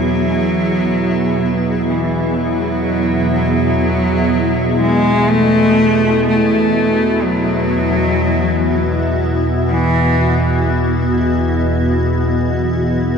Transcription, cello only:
0.00 1.85 F#3 loud
1.87 2.36 E3 medium
2.35 3.33 F#3 medium
3.33 4.76 F#3 medium
4.80 5.31 G#3 loud
5.29 6.27 A3 loud
6.28 7.25 A3 loud
7.23 9.21 F#3 medium
9.69 10.65 E3 loud

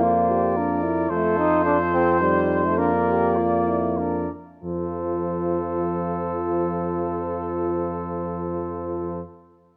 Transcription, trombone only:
0.00 0.81 A#3 medium
1.10 1.39 A3 medium
1.38 1.65 D#4 medium
1.65 1.78 D4 medium
1.93 2.20 C4 medium
2.21 2.67 G3 medium
2.65 2.80 A3 soft
2.78 4.31 A#3 medium
4.63 9.21 F3 soft

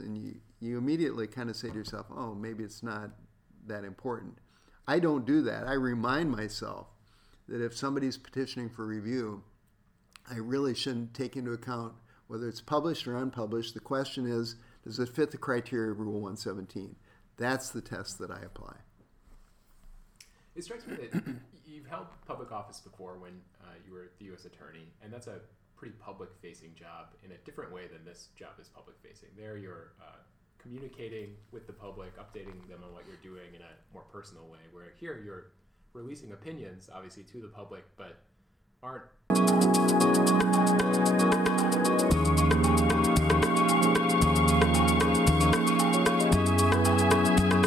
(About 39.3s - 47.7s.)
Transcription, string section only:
39.30 42.07 F#3 medium
39.30 46.28 G#3 medium
39.30 39.99 E5 medium
39.30 42.07 G#5 medium
40.01 42.09 D#5 medium
42.11 46.28 F5 medium
42.11 46.28 C#6 medium
46.32 47.66 G#4 medium
46.32 47.66 E5 medium
46.32 47.66 G#5 medium

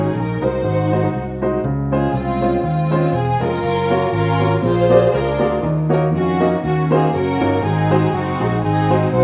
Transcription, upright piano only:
0.00 0.38 G#2 medium
0.42 0.58 G#3 medium
0.42 0.59 D#4 medium
0.42 0.59 F#4 medium
0.42 0.59 A#4 medium
0.64 1.38 G#2 medium
0.92 1.00 G#3 medium
0.92 1.01 D#4 medium
0.92 1.01 F#4 medium
0.92 1.01 C5 medium
1.03 1.21 G#3 medium
1.03 1.21 D#4 medium
1.03 1.21 F#4 medium
1.03 1.21 C5 medium
1.42 1.58 G#3 medium
1.42 1.58 D#4 medium
1.42 1.59 F#4 medium
1.42 1.59 C5 medium
1.64 2.38 C#3 medium
1.92 2.08 G#3 medium
1.92 2.08 C#4 medium
1.92 2.09 F4 medium
1.92 2.09 C5 medium
2.41 2.58 G#3 medium
2.41 2.58 C#4 medium
2.41 2.58 F4 medium
2.41 2.58 C5 medium
2.91 3.08 G#3 medium
2.91 3.08 C#4 medium
2.91 3.08 F4 medium
2.91 3.08 C5 medium
3.40 3.57 G#3 medium
3.40 3.58 C#4 medium
3.40 3.58 F4 medium
3.40 3.58 A#4 medium
3.90 4.07 A#3 medium
3.90 4.07 F4 medium
3.90 4.07 F#4 medium
3.90 4.08 C#5 medium
4.40 4.57 A#3 medium
4.40 4.57 F4 medium
4.40 4.57 F#4 medium
4.40 4.58 C#5 medium
4.62 5.36 A#2 medium
4.89 5.07 A#3 medium
4.89 5.07 F#4 medium
4.89 5.07 G#4 medium
4.89 5.07 D5 medium
5.39 5.57 A#3 medium
5.39 5.57 F#4 medium
5.39 5.57 G#4 medium
5.39 5.57 D5 medium
5.62 6.36 D#3 medium
5.89 6.07 A#3 medium
5.89 6.07 D#4 medium
5.89 6.07 F#4 medium
5.89 6.07 C#5 medium
6.40 6.57 A#3 medium
6.40 6.57 D#4 medium
6.40 6.57 F#4 medium
6.40 6.57 D#5 medium
6.91 7.07 A#3 medium
6.91 7.07 D#4 medium
6.91 7.07 F#4 medium
6.91 7.08 C5 medium
7.41 7.57 A#3 medium
7.41 7.57 D#4 medium
7.41 7.57 F#4 medium
7.41 7.57 C#5 medium
7.63 8.36 G#2 medium
7.91 8.07 G#3 medium
7.91 8.07 D#4 medium
7.91 8.07 F#4 medium
7.91 8.07 C5 medium
8.40 8.56 G#3 medium
8.40 8.57 D#4 medium
8.40 8.57 F#4 medium
8.40 8.57 G#4 medium
8.90 9.06 G#3 medium
8.90 9.07 D#4 medium
8.90 9.07 F#4 medium
8.90 9.07 C5 medium

